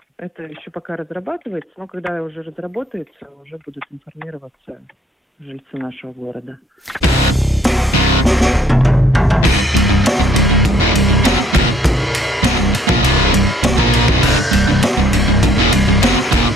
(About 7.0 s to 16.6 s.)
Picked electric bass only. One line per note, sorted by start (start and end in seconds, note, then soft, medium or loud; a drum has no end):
7.04 7.28 C1 medium
7.33 7.58 C1 medium
7.63 7.88 C1 medium
7.93 8.17 C1 medium
8.22 8.47 C1 loud
8.53 8.77 C1 medium
8.82 9.07 G1 medium
9.14 9.38 G1 medium
9.45 9.58 C1 loud
9.59 muted picked electric bass stroke soft
9.74 9.88 C1 medium
9.89 10.02 C1 medium
10.04 muted picked electric bass stroke soft
10.19 10.33 C1 medium
10.34 10.48 C1 medium
10.49 10.62 C1 medium
10.65 10.77 C1 medium
10.78 10.92 D#1 loud
10.93 11.07 C1 medium
11.08 11.22 C1 medium
11.23 11.37 F1 medium
11.38 muted picked electric bass stroke soft
11.55 11.67 D#1 medium
11.68 muted picked electric bass stroke soft
12.43 12.57 C1 loud
12.57 12.72 C1 medium
12.73 muted picked electric bass stroke soft
12.89 13.02 A#1 medium
13.02 13.30 C1 loud
13.33 13.47 C1 medium
13.47 muted picked electric bass stroke soft
13.62 13.76 C1 medium
13.78 14.05 A#1 loud
14.08 14.22 C1 loud
14.23 14.37 C1 loud
14.38 muted picked electric bass stroke soft
14.53 14.66 C1 medium
14.67 14.81 C1 medium
14.82 muted picked electric bass stroke soft
14.97 15.11 C1 medium
15.12 15.26 C1 medium
15.27 15.41 C1 medium
15.43 15.56 C1 medium
15.57 15.71 D#1 loud
15.72 15.86 C1 medium
15.87 16.01 C1 medium
16.01 16.16 F1 loud
16.17 muted picked electric bass stroke soft
16.33 16.46 D#1 loud
16.47 muted picked electric bass stroke soft